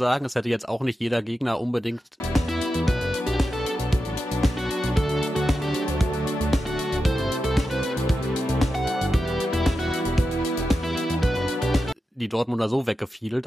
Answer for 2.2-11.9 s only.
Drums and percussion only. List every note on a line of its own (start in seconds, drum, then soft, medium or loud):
2.23 closed hi-hat medium
2.35 kick loud
2.35 snare loud
2.35 closed hi-hat medium
2.49 closed hi-hat soft
2.61 closed hi-hat loud
2.74 closed hi-hat medium
2.88 kick loud
2.88 closed hi-hat medium
3.01 closed hi-hat soft
3.14 closed hi-hat medium
3.26 closed hi-hat medium
3.40 kick loud
3.40 snare loud
3.40 closed hi-hat medium
3.53 closed hi-hat soft
3.66 closed hi-hat loud
3.79 closed hi-hat medium
3.92 kick loud
3.92 closed hi-hat medium
4.05 closed hi-hat soft
4.17 closed hi-hat loud
4.31 closed hi-hat medium
4.43 kick loud
4.43 snare loud
4.43 closed hi-hat medium
4.58 closed hi-hat soft
4.70 closed hi-hat loud
4.83 closed hi-hat medium
4.97 kick loud
4.97 closed hi-hat medium
5.09 closed hi-hat soft
5.22 closed hi-hat loud
5.36 closed hi-hat medium
5.49 kick loud
5.49 snare loud
5.49 closed hi-hat medium
5.62 closed hi-hat soft
5.74 closed hi-hat loud
5.88 closed hi-hat medium
6.01 kick loud
6.01 closed hi-hat medium
6.13 closed hi-hat soft
6.27 closed hi-hat medium
6.41 closed hi-hat medium
6.53 kick loud
6.53 snare loud
6.53 closed hi-hat medium
6.67 closed hi-hat soft
6.79 closed hi-hat medium
6.92 closed hi-hat medium
7.05 kick loud
7.05 closed hi-hat medium
7.18 closed hi-hat soft
7.32 closed hi-hat medium
7.44 closed hi-hat medium
7.57 kick loud
7.57 snare loud
7.57 closed hi-hat medium
7.71 closed hi-hat soft
7.83 closed hi-hat medium
7.97 closed hi-hat medium
8.09 kick loud
8.09 closed hi-hat medium
8.22 closed hi-hat soft
8.36 closed hi-hat medium
8.49 closed hi-hat medium
8.61 kick loud
8.61 snare loud
8.61 closed hi-hat medium
8.75 closed hi-hat soft
8.87 closed hi-hat medium
9.01 closed hi-hat medium
9.14 kick loud
9.14 closed hi-hat medium
9.27 closed hi-hat soft
9.40 closed hi-hat medium
9.53 closed hi-hat medium
9.66 kick loud
9.66 snare loud
9.66 closed hi-hat medium
9.79 closed hi-hat soft
9.93 closed hi-hat medium
10.05 closed hi-hat medium
10.18 kick loud
10.18 closed hi-hat medium
10.31 closed hi-hat soft
10.44 closed hi-hat medium
10.57 closed hi-hat medium
10.70 kick loud
10.70 snare loud
10.70 closed hi-hat medium
10.84 closed hi-hat soft
10.97 closed hi-hat loud
11.10 closed hi-hat medium
11.23 kick loud
11.23 closed hi-hat medium
11.35 closed hi-hat soft
11.48 closed hi-hat loud
11.62 closed hi-hat medium
11.74 kick loud
11.74 snare loud
11.74 closed hi-hat medium
11.88 closed hi-hat soft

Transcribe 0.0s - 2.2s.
sagen. Es hätte jetzt auch nicht jeder Gegner unbedingt